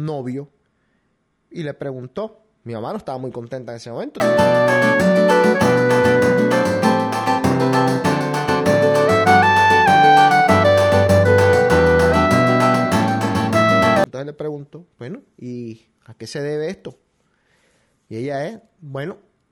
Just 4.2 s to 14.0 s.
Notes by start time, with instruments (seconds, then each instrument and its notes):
Already playing: nylon-string guitar B2 E3
4.20 nylon-string guitar A3 D4 F#4, cavaquinho A4 C#5 E5, clarinet D5, pandeiro
4.37 nylon-string guitar B2, cavaquinho D4 A4 B4 D5, pandeiro
4.54 pandeiro
4.67 cavaquinho D4 A4 B4 D5, clarinet C#5, pandeiro
4.81 nylon-string guitar A3 D4 F#4, cavaquinho D4 A4 B4 D5, pandeiro
4.99 nylon-string guitar F#3, clarinet D5, pandeiro
5.15 nylon-string guitar A3 D4 F#4, cavaquinho A4 B4 D5, pandeiro
5.28 cavaquinho D4 A4 B4 D5, clarinet B4, pandeiro
5.42 nylon-string guitar A3 D4 F#4, cavaquinho A4 B4 D5, pandeiro
5.54 clarinet C#5
5.60 nylon-string guitar B2 A3 D4 F#4, cavaquinho D4 A4 B4 D5, clarinet B4, pandeiro
5.76 cavaquinho A4 B4 D5, pandeiro
5.89 cavaquinho D4 A4 B4 D5, pandeiro
6.03 nylon-string guitar B2 A3 D4 F#4, cavaquinho D4 A4 B4 D5, pandeiro
6.22 nylon-string guitar B2 F#3, pandeiro
6.38 nylon-string guitar A3 D4 F#4, pandeiro
6.50 cavaquinho D4 A4 B4 D5, clarinet C5, pandeiro
6.64 nylon-string guitar G#2, cavaquinho A4 B4 D5, pandeiro
6.82 nylon-string guitar A2 A3 C4 G4 B4, cavaquinho G4 C5 E5 A5, pandeiro
7.00 pandeiro
7.12 cavaquinho G4 C5 E5 A5, pandeiro
7.26 nylon-string guitar C4 G4 B4, cavaquinho G4 C5 E5 A5, pandeiro
7.43 nylon-string guitar C3 E3, pandeiro
7.60 nylon-string guitar C4 G4 B4, cavaquinho C5 E5 A5, pandeiro
7.72 cavaquinho G4 C5 E5 A5, pandeiro
7.86 cavaquinho C5 E5 A5, pandeiro
8.04 nylon-string guitar D3 C4 F#4 A4, cavaquinho D4 C5 D5 F#5, pandeiro
8.20 cavaquinho C5 D5 F#5, pandeiro
8.33 cavaquinho D4 C5 D5 F#5, pandeiro
8.48 nylon-string guitar D3 C4 F#4 A4, cavaquinho D4 C5 D5 F#5, pandeiro
8.65 nylon-string guitar A2 D3, clarinet D5, pandeiro
8.81 nylon-string guitar C4 F#4 A4, pandeiro
8.94 cavaquinho D4 C5 D5 F#5, pandeiro
9.08 nylon-string guitar G#2, cavaquinho C5 D5 F#5, clarinet E5, pandeiro
9.26 nylon-string guitar G2 G3 B3 F#4 A4, cavaquinho D4 G4 B4 F#5, clarinet F#5, pandeiro
9.43 clarinet A5, pandeiro
9.55 cavaquinho D4 G4 B4 F#5, pandeiro
9.69 nylon-string guitar B3 F#4 A4, cavaquinho D4 G4 B4 F#5, pandeiro
9.87 nylon-string guitar D3, clarinet G5, pandeiro
10.03 nylon-string guitar B3 A4, cavaquinho G4 B4 F#5, pandeiro
10.16 cavaquinho D4 G4 B4 F#5, pandeiro
10.30 cavaquinho G4 B4 F#5, clarinet F#5, pandeiro
10.48 nylon-string guitar G2 G3 B3 F#4 A4, cavaquinho D4 G4 B4 F#5, clarinet E5, pandeiro
10.64 cavaquinho G4 B4 F#5, clarinet D5, pandeiro
10.77 cavaquinho D4 G4 B4 F#5, pandeiro
10.91 nylon-string guitar G2 B3 F#4 A4, cavaquinho D4 G4 B4 F#5, pandeiro
11.09 nylon-string guitar G2 D3, clarinet D5, pandeiro
11.25 nylon-string guitar B3 F#4 A4, clarinet B4, pandeiro
11.38 cavaquinho D4 G4 B4 F#5, pandeiro
11.53 nylon-string guitar B2, cavaquinho G4 B4 F#5, pandeiro
11.70 nylon-string guitar E2 E3 G3 D4 F#4, cavaquinho D4 G4 B4 E5, clarinet B4, pandeiro
11.86 pandeiro
11.99 cavaquinho D4 G4 B4 E5, pandeiro
12.13 nylon-string guitar G3 D4 F#4, cavaquinho D4 G4 B4 E5, clarinet E5, pandeiro
12.31 nylon-string guitar B2, pandeiro
12.47 nylon-string guitar G3 D4 F#4, cavaquinho G4 B4 E5, pandeiro
12.60 cavaquinho D4 G4 B4 E5, pandeiro
12.74 cavaquinho G4 B4 E5, pandeiro
12.92 nylon-string guitar A2 G3 A#3 C#4, cavaquinho E4 A4 C#5 G5, pandeiro
13.07 cavaquinho A4 C#5 G5, pandeiro
13.21 nylon-string guitar G3 A#3 C#4, cavaquinho E4 A4 C#5 G5, pandeiro
13.35 nylon-string guitar A2, cavaquinho E4 A4 C#5 G5, pandeiro
13.53 nylon-string guitar A2 E3, clarinet E5, pandeiro
13.69 nylon-string guitar G3 A#3 C#4, pandeiro
13.82 nylon-string guitar A#2, cavaquinho E4 A4 C#5 G5, pandeiro
13.96 nylon-string guitar C#3 B3 E4 F#4, cavaquinho A4 C#5 G5, clarinet D5, pandeiro